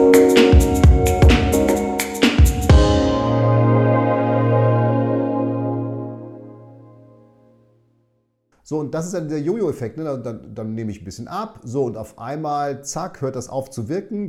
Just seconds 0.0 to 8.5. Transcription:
0.00 2.66 G#3 medium
0.00 0.12 C#4 medium
0.00 2.66 C#4 medium
0.00 2.68 C#4 medium
0.00 0.12 D#4 medium
0.00 2.66 D#4 medium
0.00 0.12 F#4 medium
0.00 2.66 F#4 medium
0.00 0.12 A#4 medium
0.00 0.82 A#4 medium
0.00 2.70 A#4 medium
0.00 0.13 C5 medium
0.00 2.70 F#5 medium
0.00 2.70 G#5 loud
0.14 1.18 C#4 medium
0.14 1.18 D#4 medium
0.14 1.18 F#4 medium
0.14 1.18 A#4 medium
0.14 finger snap medium
0.14 shaker medium
0.29 shaker soft
0.37 snare loud
0.37 shaker soft
0.52 kick medium
0.61 shaker medium
0.75 shaker soft
0.83 2.68 G#4 medium
0.83 kick loud
0.83 shaker soft
1.06 finger snap soft
1.06 shaker medium
1.22 1.27 C#4 medium
1.22 1.27 D#4 medium
1.22 1.27 F#4 medium
1.22 1.27 A#4 loud
1.22 kick loud
1.22 shaker soft
1.30 snare loud
1.30 shaker soft
1.53 1.66 C#4 medium
1.53 1.66 D#4 medium
1.53 1.66 F#4 medium
1.53 1.66 A#4 medium
1.53 shaker medium
1.68 1.74 C#4 medium
1.68 1.74 D#4 medium
1.68 1.74 F#4 medium
1.68 1.74 A#4 medium
1.68 finger snap soft
1.68 shaker medium
1.76 shaker soft
1.99 finger snap medium
1.99 shaker medium
2.14 shaker soft
2.23 snare loud
2.23 shaker soft
2.38 kick medium
2.46 shaker medium
2.62 shaker soft
2.69 7.18 A#2 medium
2.69 7.49 C#4 medium
2.69 7.18 C#4 medium
2.69 7.49 D#4 medium
2.69 7.18 D#4 medium
2.69 7.18 F4 medium
2.69 7.49 G#4 medium
2.69 7.18 G#4 medium
2.69 7.49 C5 medium
2.69 7.18 C5 medium
2.69 kick loud
2.69 crash medium
2.79 7.18 A#4 medium
2.87 7.18 C5 medium
2.92 7.18 D#5 medium
2.99 7.18 G#5 medium

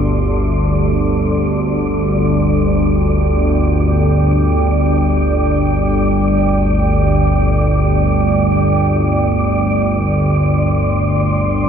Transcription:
0.00 11.68 G1 medium
0.00 11.68 D2 medium
0.00 11.68 G3 medium
0.00 11.68 D4 medium
0.00 11.68 A4 medium
0.00 11.68 D5 medium
0.00 1.98 C6 medium
1.93 9.72 G5 medium
9.69 11.68 C6 medium

